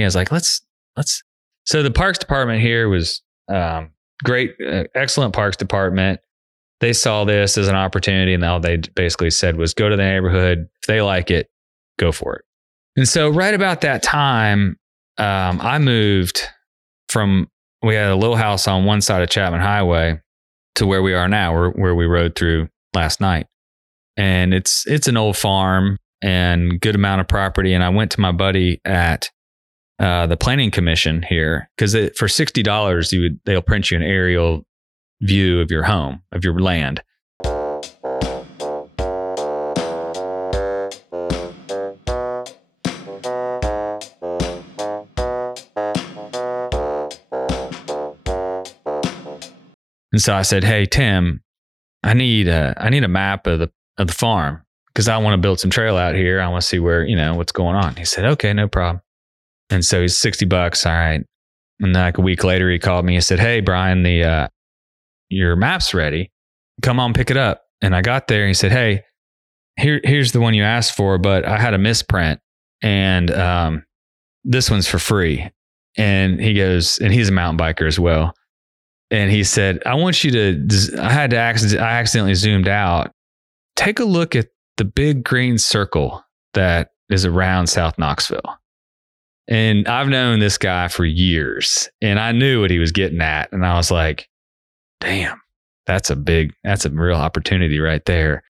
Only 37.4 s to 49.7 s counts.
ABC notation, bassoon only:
X:1
M:4/4
L:1/16
Q:"Swing 16ths" 1/4=78
K:Dmix
V:1 name="Bassoon" clef=bass
D,,2 z C,,2 z D,, z F,,2 D,,2 E,,2 F,,2 | G,,2 z =F,,2 z G,, z B,,2 z3 G,, B,,2 | _A,,2 z =F,,2 z A,, z _C,2 z A,, z A,, C,2 | D,,2 z C,,2 z D,, z F,,2 z D,, z D,, z2 |]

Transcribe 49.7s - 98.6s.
And so I said, "Hey Tim, I need a I need a map of the of the farm because I want to build some trail out here. I want to see where you know what's going on." He said, "Okay, no problem." And so he's sixty bucks. All right. And like a week later, he called me and said, "Hey Brian, the uh, your map's ready. Come on, pick it up." And I got there and he said, "Hey." here here's the one you asked for, but I had a misprint and um, this one's for free. And he goes, and he's a mountain biker as well. And he said, I want you to, I had to accident, I accidentally zoomed out. Take a look at the big green circle that is around South Knoxville. And I've known this guy for years and I knew what he was getting at. And I was like, damn, that's a big, that's a real opportunity right there.